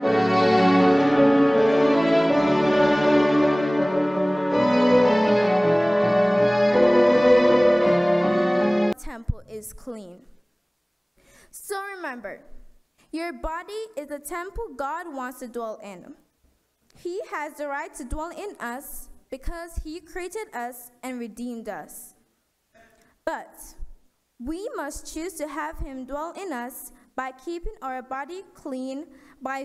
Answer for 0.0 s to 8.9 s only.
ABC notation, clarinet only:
X:1
M:3/4
L:1/8
Q:1/4=81
K:F#m
V:1 name="Clarinet"
A, C B,2 A, z | F, G, A,2 F,2- | F,2 G,4 | G, A, G,2 B, z |]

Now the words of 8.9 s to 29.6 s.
temple is clean. So remember, your body is a temple God wants to dwell in. He has the right to dwell in us because He created us and redeemed us. But we must choose to have Him dwell in us by keeping our body clean, by